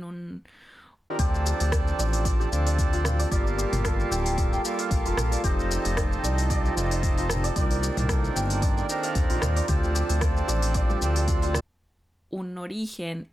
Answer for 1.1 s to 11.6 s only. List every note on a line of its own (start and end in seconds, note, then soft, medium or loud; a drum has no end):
1.10 2.92 F4 medium
1.10 3.63 A#4 medium
1.10 2.91 C5 medium
1.10 1.53 D5 medium
1.10 2.61 G5 medium
1.17 1.53 D2 loud
1.17 2.48 F3 medium
1.17 2.48 C4 medium
1.17 2.49 D4 medium
1.17 1.45 G4 loud
1.17 2.50 A4 loud
1.17 kick loud
1.17 open hi-hat medium
1.17 shaker soft
1.35 shaker soft
1.45 2.39 G4 medium
1.45 shaker medium
1.60 1.93 D2 loud
1.60 open hi-hat soft
1.60 shaker soft
1.72 1.98 D5 medium
1.72 kick loud
1.72 cross-stick medium
1.72 open hi-hat medium
1.72 shaker soft
1.88 shaker soft
1.99 2.46 A1 loud
1.99 2.24 D5 medium
1.99 shaker medium
2.13 open hi-hat soft
2.13 shaker soft
2.25 2.66 D5 loud
2.25 kick loud
2.25 open hi-hat medium
2.25 shaker soft
2.40 3.58 G4 medium
2.40 shaker soft
2.50 3.26 D2 medium
2.50 3.27 F3 medium
2.50 3.28 C4 medium
2.50 3.29 D4 medium
2.50 shaker medium
2.54 3.30 A4 loud
2.66 3.19 D5 medium
2.66 open hi-hat soft
2.66 shaker soft
2.78 kick loud
2.78 open hi-hat medium
2.78 shaker soft
2.93 5.05 F4 medium
2.93 open hi-hat soft
2.93 shaker soft
3.05 cross-stick medium
3.05 mid tom medium
3.05 shaker medium
3.19 3.31 D5 medium
3.19 open hi-hat soft
3.19 shaker soft
3.29 3.65 G1 loud
3.29 4.60 G3 loud
3.29 4.61 A#3 medium
3.29 4.62 F4 medium
3.29 4.37 D5 loud
3.29 kick loud
3.29 open hi-hat medium
3.29 shaker soft
3.33 4.62 A4 loud
3.47 shaker soft
3.58 5.44 G4 medium
3.58 shaker medium
3.72 4.05 G1 loud
3.72 mid tom medium
3.72 open hi-hat soft
3.72 shaker soft
3.85 6.78 A4 medium
3.85 kick loud
3.85 cross-stick medium
3.85 open hi-hat medium
3.85 shaker soft
4.00 shaker soft
4.11 4.58 D1 loud
4.11 4.52 G5 medium
4.11 shaker medium
4.26 open hi-hat soft
4.26 shaker soft
4.38 5.32 D5 medium
4.38 kick loud
4.38 open hi-hat medium
4.38 shaker soft
4.52 6.59 G5 medium
4.52 shaker soft
4.62 5.40 G3 loud
4.62 5.41 A#3 medium
4.62 5.41 F4 medium
4.62 shaker medium
4.66 5.42 A4 loud
4.79 7.01 F5 medium
4.79 open hi-hat soft
4.79 shaker soft
4.91 5.01 A#1 medium
4.91 kick loud
4.91 open hi-hat medium
4.91 shaker soft
5.05 5.14 F1 medium
5.05 7.17 F4 medium
5.05 open hi-hat soft
5.05 shaker soft
5.17 5.36 A#1 medium
5.17 cross-stick medium
5.17 mid tom medium
5.17 shaker medium
5.32 5.97 D5 medium
5.32 open hi-hat soft
5.32 shaker soft
5.42 5.78 F1 loud
5.42 6.73 F3 medium
5.42 6.73 C4 medium
5.42 6.74 D#4 medium
5.42 5.70 G4 loud
5.42 6.75 A4 loud
5.42 kick loud
5.42 open hi-hat medium
5.42 shaker soft
5.59 shaker soft
5.71 6.64 G4 medium
5.71 shaker medium
5.85 6.18 F1 loud
5.85 open hi-hat soft
5.85 shaker soft
5.97 6.23 D5 medium
5.97 kick loud
5.97 cross-stick medium
5.97 open hi-hat medium
5.97 shaker soft
6.12 shaker soft
6.23 6.71 C2 loud
6.23 6.50 D5 medium
6.23 shaker medium
6.38 open hi-hat soft
6.38 shaker soft
6.50 6.91 D5 loud
6.50 kick loud
6.50 open hi-hat medium
6.50 shaker soft
6.65 7.82 G4 medium
6.65 shaker soft
6.75 7.50 F1 medium
6.75 7.52 F3 loud
6.75 7.53 C4 medium
6.75 7.54 D#4 loud
6.75 shaker medium
6.79 7.54 A4 loud
6.91 7.43 D5 medium
6.91 open hi-hat soft
6.91 shaker soft
7.03 kick loud
7.03 open hi-hat medium
7.03 shaker soft
7.18 9.30 F4 medium
7.18 open hi-hat soft
7.18 shaker soft
7.30 cross-stick medium
7.30 mid tom medium
7.30 shaker medium
7.44 7.55 D5 loud
7.44 open hi-hat soft
7.44 shaker soft
7.54 7.90 C2 loud
7.54 8.85 D#3 loud
7.54 8.86 C4 medium
7.54 8.86 D4 medium
7.54 8.62 D5 loud
7.54 kick loud
7.54 open hi-hat medium
7.54 shaker soft
7.58 8.87 A#3 loud
7.71 open hi-hat soft
7.71 shaker soft
7.82 9.68 G4 medium
7.82 shaker medium
7.97 8.30 C2 loud
7.97 mid tom medium
7.97 open hi-hat soft
7.97 shaker soft
8.09 11.02 A4 medium
8.09 kick loud
8.09 cross-stick medium
8.09 open hi-hat medium
8.09 shaker soft
8.25 shaker soft
8.36 8.83 G1 loud
8.36 8.76 G5 medium
8.36 shaker medium
8.50 open hi-hat soft
8.50 shaker soft
8.62 9.56 D5 medium
8.62 kick loud
8.62 open hi-hat medium
8.62 shaker soft
8.77 10.84 G5 medium
8.77 shaker soft
8.87 9.65 D#3 medium
8.87 9.65 C4 medium
8.87 9.66 D4 medium
8.87 9.67 A#4 loud
8.87 shaker medium
9.03 11.25 F5 loud
9.03 open hi-hat soft
9.03 shaker soft
9.15 9.26 D#2 medium
9.15 kick loud
9.15 open hi-hat medium
9.15 shaker soft
9.30 9.38 A#1 medium
9.30 11.42 F4 medium
9.30 open hi-hat soft
9.30 shaker soft
9.42 9.61 D#2 loud
9.42 cross-stick medium
9.42 mid tom medium
9.42 shaker medium
9.56 10.21 D5 medium
9.56 open hi-hat soft
9.56 shaker soft
9.67 10.02 D2 loud
9.67 10.97 F3 medium
9.67 10.98 C4 medium
9.67 10.99 D4 medium
9.67 9.95 G4 loud
9.67 kick loud
9.67 open hi-hat medium
9.67 low conga medium
9.67 shaker soft
9.71 10.99 A4 loud
9.84 shaker soft
9.95 10.89 G4 medium
9.95 shaker medium
10.09 10.42 D2 loud
10.09 open hi-hat soft
10.09 high bongo medium
10.09 shaker soft
10.21 10.48 D5 medium
10.21 kick loud
10.21 cross-stick medium
10.21 open hi-hat soft
10.21 shaker soft
10.37 shaker soft
10.48 10.95 A1 loud
10.48 10.74 D5 medium
10.48 high bongo medium
10.48 shaker medium
10.62 open hi-hat soft
10.62 shaker soft
10.74 11.16 D5 medium
10.74 kick loud
10.74 open hi-hat medium
10.74 shaker soft
10.89 11.61 G4 medium
10.89 high conga medium
10.89 shaker soft
10.99 11.61 D2 medium
10.99 11.61 F3 loud
10.99 11.61 C4 medium
10.99 11.61 D4 medium
10.99 11.61 A4 loud
10.99 shaker medium
11.16 11.61 D5 medium
11.16 open hi-hat soft
11.16 shaker soft
11.28 kick loud
11.28 open hi-hat medium
11.28 shaker soft
11.42 11.61 F4 medium
11.42 open hi-hat soft
11.42 high bongo soft
11.42 shaker soft
11.54 cross-stick medium
11.54 mid tom medium
11.54 shaker medium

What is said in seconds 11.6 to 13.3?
un origen